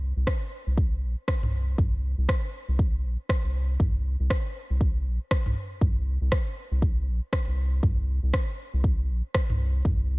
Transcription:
0.00 0.13 C2 loud
0.16 0.25 C2 loud
0.27 kick loud
0.27 cross-stick loud
0.67 1.04 C2 medium
0.77 kick loud
1.03 1.15 A#1 medium
1.28 kick loud
1.28 cross-stick loud
1.42 1.75 C2 medium
1.42 mid tom medium
1.78 2.14 C2 loud
1.78 kick loud
1.78 mid tom medium
2.18 2.27 C2 loud
2.29 kick loud
2.29 cross-stick loud
2.68 3.05 C2 medium
2.79 kick loud
3.04 3.17 A#1 medium
3.29 kick loud
3.29 cross-stick loud
3.44 3.77 C2 medium
3.80 4.16 C2 loud
3.80 kick loud
3.80 mid tom medium
4.20 4.29 C2 loud
4.30 kick loud
4.30 cross-stick loud
4.70 5.07 C2 medium
4.81 kick loud
5.06 5.18 A#1 medium
5.31 kick loud
5.31 cross-stick loud
5.46 5.55 C2 loud
5.46 mid tom medium
5.81 6.18 C2 loud
5.81 kick loud
5.81 mid tom medium
6.21 6.30 C2 loud
6.32 kick loud
6.32 cross-stick loud
6.71 7.09 C2 medium
6.82 kick loud
7.07 7.20 A#1 medium
7.33 kick loud
7.33 cross-stick loud
7.47 7.80 C2 medium
7.83 8.19 C2 loud
7.83 kick loud
7.83 mid tom medium
8.23 8.32 C2 loud
8.34 kick loud
8.34 cross-stick loud
8.74 9.11 C2 medium
8.84 kick loud
9.09 9.22 A#1 medium
9.34 kick loud
9.34 cross-stick loud
9.49 9.82 C2 medium
9.49 mid tom medium
9.85 10.19 C2 loud
9.85 kick loud
9.85 mid tom medium

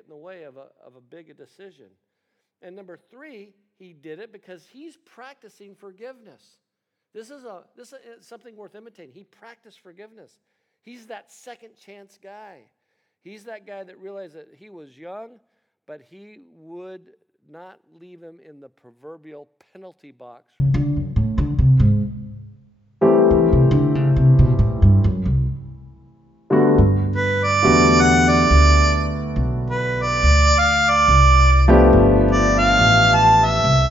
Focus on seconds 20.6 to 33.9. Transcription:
20.74 20.96 D3 medium
20.96 21.15 F#2 soft
21.16 21.35 A2 medium
21.38 21.53 D3 medium
21.59 21.79 C3 medium
21.79 21.99 G#2 medium
23.01 24.09 E3 medium
23.01 24.09 G3 medium
23.01 24.09 A3 medium
23.01 24.09 C4 medium
23.01 24.09 G4 medium
23.31 23.52 E3 medium
23.53 23.70 C3 medium
23.71 23.95 D3 loud
23.95 24.11 C#3 medium
24.16 24.38 C3 medium
24.39 24.58 B2 medium
24.59 24.79 A2 medium
24.82 24.98 G2 medium
25.04 25.25 F#2 medium
25.25 25.45 C2 medium
26.50 26.74 D3 medium
26.50 26.74 G3 medium
26.50 26.75 A3 medium
26.50 26.75 B3 medium
26.50 26.75 F#4 medium
26.78 27.62 G2 medium
27.16 27.46 B4 medium
27.44 28.03 D5 medium
27.63 28.49 E2 medium
27.63 28.97 D3 medium
27.63 28.98 G3 medium
27.63 28.98 A3 medium
27.63 28.98 B3 medium
27.63 28.99 F#4 medium
28.02 28.31 F#5 medium
28.30 29.12 D5 medium
28.51 29.34 D2 medium
29.36 30.19 B1 medium
29.70 30.04 B4 medium
30.03 30.61 D5 medium
30.23 31.06 D2 medium
30.59 30.92 F5 medium
30.90 31.70 D5 medium
31.08 31.91 C2 medium
31.68 32.74 F3 medium
31.68 32.74 A3 medium
31.68 32.74 B3 medium
31.68 32.75 D4 medium
31.68 32.74 G4 medium
31.93 32.76 G1 medium
32.31 32.61 D5 medium
32.59 33.17 F5 medium
32.79 33.61 A1 medium
33.15 33.47 A5 medium
33.46 33.90 E5 medium
33.64 33.90 C2 medium

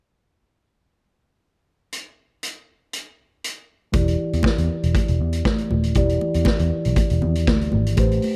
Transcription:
1.92 closed hi-hat medium
2.43 closed hi-hat medium
2.93 closed hi-hat medium
3.44 closed hi-hat medium
3.92 4.15 E1 medium
3.92 5.91 E3 medium
3.92 5.92 E4 medium
3.92 5.93 G4 medium
3.92 5.93 D5 medium
3.92 kick loud
3.92 closed hi-hat medium
3.92 muted conga soft
4.08 closed hi-hat soft
4.33 4.43 E2 medium
4.33 closed hi-hat soft
4.43 muted picked electric bass stroke soft
4.43 kick loud
4.43 snare loud
4.43 high conga medium
4.58 4.68 E2 medium
4.58 closed hi-hat soft
4.83 4.93 E1 medium
4.83 closed hi-hat soft
4.95 kick loud
4.95 closed hi-hat medium
4.95 muted conga medium
5.08 5.19 E1 medium
5.08 closed hi-hat soft
5.21 5.41 E2 medium
5.33 closed hi-hat medium
5.45 kick loud
5.45 snare loud
5.45 high conga medium
5.58 closed hi-hat soft
5.71 5.92 D#1 medium
5.71 high conga medium
5.83 closed hi-hat medium
5.95 6.17 E1 medium
5.95 7.94 E3 medium
5.95 7.94 E4 medium
5.95 7.94 G4 medium
5.95 7.95 D5 medium
5.95 kick medium
5.95 closed hi-hat medium
5.95 muted conga soft
6.09 closed hi-hat soft
6.21 muted conga soft
6.34 6.45 E2 medium
6.34 closed hi-hat soft
6.45 kick loud
6.45 snare loud
6.45 high conga medium
6.59 6.70 E2 medium
6.59 closed hi-hat soft
6.85 6.96 B1 medium
6.85 closed hi-hat soft
6.96 kick loud
6.96 closed hi-hat medium
6.96 muted conga soft
7.10 7.21 E1 medium
7.10 closed hi-hat soft
7.22 7.47 E2 medium
7.22 low conga medium
7.35 closed hi-hat medium
7.47 7.68 D2 medium
7.47 kick loud
7.47 snare loud
7.47 high conga medium
7.61 closed hi-hat soft
7.72 7.94 G#1 medium
7.72 high conga medium
7.86 closed hi-hat soft
7.96 8.19 A1 medium
7.96 8.36 A3 medium
7.96 8.36 G4 medium
7.96 8.36 B4 medium
7.96 8.36 C5 medium
7.96 kick loud
7.96 closed hi-hat medium
7.96 muted conga soft
8.11 closed hi-hat soft
8.22 open hi-hat medium
8.22 muted conga soft

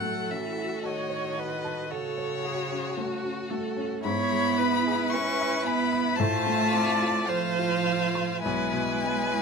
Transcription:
0.00 3.99 A2 medium
0.00 0.32 F#3 medium
0.00 0.46 A3 medium
0.00 1.89 F#4 medium
0.00 0.87 A4 medium
0.00 0.32 F#5 loud
0.30 0.84 E3 medium
0.30 0.74 C#4 soft
0.30 0.83 E5 medium
0.57 1.00 F#4 soft
0.83 1.93 D#3 medium
0.83 1.27 A4 medium
0.83 1.41 C#5 medium
0.83 1.92 D#5 medium
1.09 1.53 C#5 medium
1.37 1.92 B4 medium
1.37 1.81 F#5 medium
1.64 2.07 A5 medium
1.89 3.50 C#3 medium
1.89 3.98 F#4 medium
1.89 2.46 A4 medium
1.89 3.49 C#5 loud
1.89 2.34 F#5 medium
2.18 2.60 C#5 medium
2.45 2.87 F#4 medium
2.45 2.99 G#4 medium
2.72 3.14 C#4 medium
2.97 3.39 A3 medium
2.97 3.52 F#4 medium
3.25 3.66 C#4 medium
3.50 3.93 A3 medium
3.50 4.03 A4 medium
3.77 4.04 C#4 medium
4.03 6.14 G#2 medium
4.03 5.13 B3 loud
4.03 6.18 E4 medium
4.03 4.59 C#5 loud
4.03 5.11 B5 loud
4.32 4.74 G#3 medium
4.58 5.01 E4 soft
4.58 6.19 B4 medium
4.87 5.29 G#4 medium
5.10 5.65 C#4 loud
5.10 5.64 C#6 loud
5.14 5.55 B4 medium
5.41 5.82 E5 medium
5.63 6.17 B3 loud
5.63 6.08 G#5 medium
5.63 6.18 B5 loud
5.93 6.18 B5 medium
6.16 7.29 A3 loud
6.16 7.25 F4 loud
6.16 6.73 C5 medium
6.16 7.28 A5 loud
6.20 8.40 A2 loud
6.46 6.89 A3 medium
6.72 7.17 C4 medium
6.72 7.30 D5 loud
7.02 7.46 F4 medium
7.26 8.42 F3 loud
7.26 8.39 F4 medium
7.26 8.42 C5 loud
7.26 8.40 F5 loud
7.30 7.74 C5 medium
7.59 8.03 F4 medium
7.87 8.32 F5 medium
8.15 8.44 C6 medium
8.41 9.41 G#3 loud
8.41 9.41 E4 medium
8.41 9.41 B4 loud
8.41 9.41 G#5 loud
8.45 9.41 B1 medium
8.73 9.20 B2 medium
9.04 9.41 B3 medium
9.32 9.41 E4 medium

